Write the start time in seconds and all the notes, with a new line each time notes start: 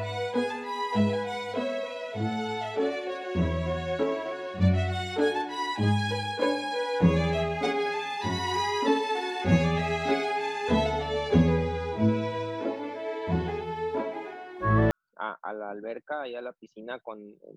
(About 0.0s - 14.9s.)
Already playing: G#2 B4
0.04 F#5
0.35 B3 G#4 B4 G#5
0.50 A5
0.65 B5
0.96 G#2 B4 E5
1.12 G#5
1.27 F#5
1.56 B3 B4 C#5 E5
1.87 B4
2.16 A2 A4 F#5
2.62 E5
2.78 C#4 F#4 A4 D5
3.08 C#5
3.24 C#5
3.38 E2 E4
3.69 F#4
4.00 C#4 E4 A4
4.31 F#4
4.60 F#2 D5
4.75 E5
4.89 F#5
5.20 D4 A4 G#5
5.35 A5
5.51 B5
5.79 G#2 G#4 G#5
6.10 B4
6.40 D4 B4 C#5 G#5
6.72 B4
7.02 E2 G#4 C#5
7.17 D5
7.32 E5
7.63 C#4 G#4 F#5
7.78 G#5
7.93 A5
8.23 F#2 F#4 B5
8.55 G#4
8.85 C#4 A4 A5
9.16 F#4
9.46 E2 G#4 C#5
9.63 D5
9.78 E5
10.08 C#4 G#4 F#5
10.23 G#5
10.39 A5
10.69 D2 B3 A4 B4 E5
10.85 F#5
11.01 D5
11.32 E2 B3 G#4 C#5
11.49 B4
11.97 A2 E4 B4
12.62 C#4 E4 A4
12.80 D4
12.97 E4
13.31 E2 F#4
13.48 G#4
13.63 A4
13.96 C#4 E4
14.13 G#4
14.29 F#4
14.62 A1 A2 E4 F#4 A4 C#5
14.78 D5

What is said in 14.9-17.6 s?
a, a la alberca, y a la piscina con el,